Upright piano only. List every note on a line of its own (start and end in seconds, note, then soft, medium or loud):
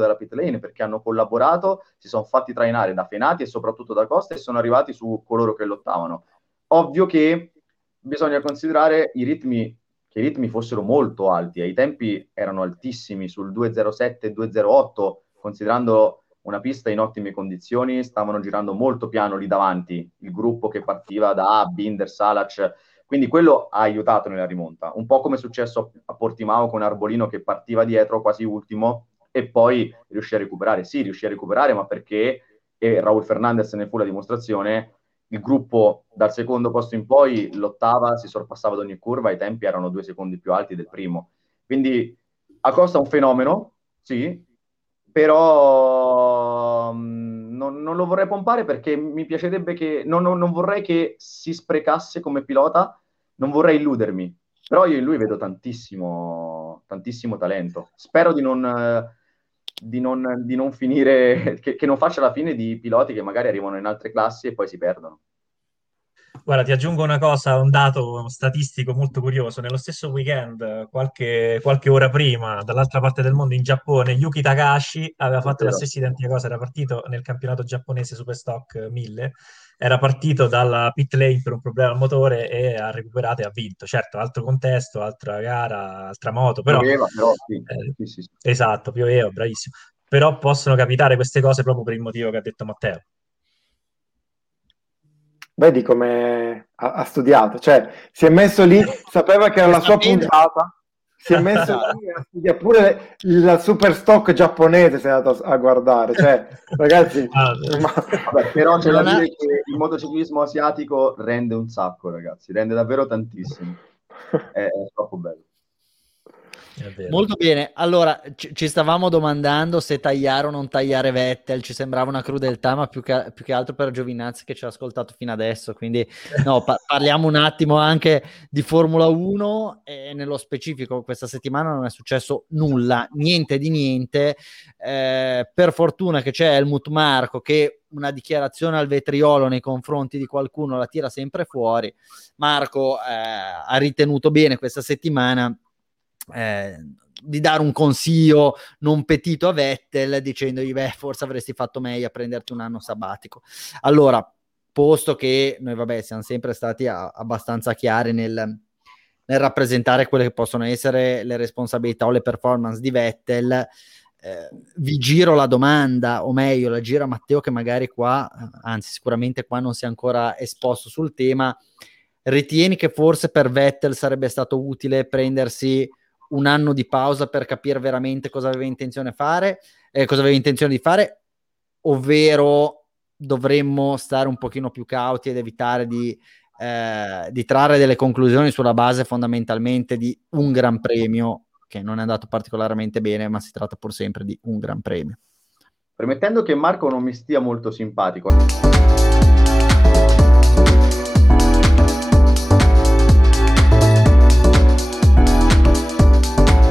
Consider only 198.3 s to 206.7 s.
198.64 198.72 B3 medium
198.64 198.72 D4 medium
198.64 198.72 G4 medium
198.64 198.72 A4 medium
198.64 198.72 D5 medium
198.73 199.81 C#4 medium
198.73 199.81 E4 medium
198.73 199.81 G4 medium
198.73 199.81 A4 medium
198.73 199.81 F#5 loud
199.85 199.93 C#4 medium
199.85 199.93 E4 medium
199.85 199.93 G4 medium
199.85 199.93 A4 medium
199.85 199.93 E5 medium
199.94 200.08 C#4 medium
199.94 200.08 E4 medium
199.94 200.08 G4 medium
199.94 200.08 A4 medium
199.94 200.08 E5 medium
200.19 200.38 B3 loud
200.19 200.38 D4 medium
200.19 200.38 F#4 medium
200.19 200.38 A4 medium
200.19 200.38 D5 loud
200.57 200.65 B3 medium
200.57 200.65 D4 medium
200.57 200.65 F#4 medium
200.57 200.65 A4 medium
200.57 200.65 D5 medium
200.67 200.80 B3 medium
200.67 200.80 D4 medium
200.67 200.80 A4 medium
200.67 200.80 C#5 medium
201.30 201.75 B3 medium
201.30 201.75 D4 medium
201.30 201.75 E4 medium
201.30 201.75 G#4 medium
201.30 201.75 F#5 medium
201.78 201.87 B3 medium
201.78 201.87 D4 medium
201.78 201.87 E4 medium
201.78 201.87 G#4 medium
201.78 201.87 D5 medium
202.12 202.26 B3 medium
202.12 202.26 D4 medium
202.12 202.26 G4 medium
202.12 202.26 A4 medium
202.12 202.26 D5 medium
202.51 202.59 B3 medium
202.51 202.59 D4 medium
202.51 202.59 G4 medium
202.51 202.59 A4 medium
202.51 202.59 D5 medium
202.61 203.68 C#4 medium
202.61 203.68 E4 medium
202.61 203.68 G4 medium
202.61 203.68 A4 medium
202.61 203.68 F#5 loud
203.72 203.80 C#4 medium
203.72 203.80 E4 medium
203.72 203.80 G4 medium
203.72 203.80 A4 medium
203.72 203.80 E5 medium
203.82 203.95 C#4 medium
203.82 203.95 E4 medium
203.82 203.95 G4 medium
203.82 203.95 A4 medium
203.82 203.95 E5 medium
204.06 204.25 B3 medium
204.06 204.25 D4 medium
204.06 204.25 F#4 medium
204.06 204.25 A4 medium
204.06 204.25 D5 loud
204.44 204.52 B3 medium
204.44 204.52 D4 medium
204.44 204.52 F#4 medium
204.44 204.52 A4 medium
204.44 204.52 D5 medium
204.54 204.68 B3 medium
204.54 204.68 D4 medium
204.54 204.68 F#4 medium
204.54 204.68 A4 medium
204.54 204.68 C#5 medium
205.17 205.62 B3 medium
205.17 205.62 D4 medium
205.17 205.62 E4 medium
205.17 205.62 G#4 medium
205.17 205.62 F#5 medium
205.65 205.75 B3 medium
205.65 205.75 D4 medium
205.65 205.75 E4 medium
205.65 205.75 G#4 medium
205.65 205.75 D5 medium
205.99 206.13 B3 medium
205.99 206.13 D4 medium
205.99 206.13 G4 medium
205.99 206.13 A4 medium
205.99 206.13 D5 medium
206.38 206.46 B3 medium
206.38 206.46 D4 medium
206.38 206.46 G4 medium
206.38 206.46 A4 medium
206.38 206.46 D5 medium
206.48 206.70 C#4 medium
206.48 206.70 E4 medium
206.48 206.70 G4 medium
206.48 206.70 A4 medium
206.48 206.70 F#5 loud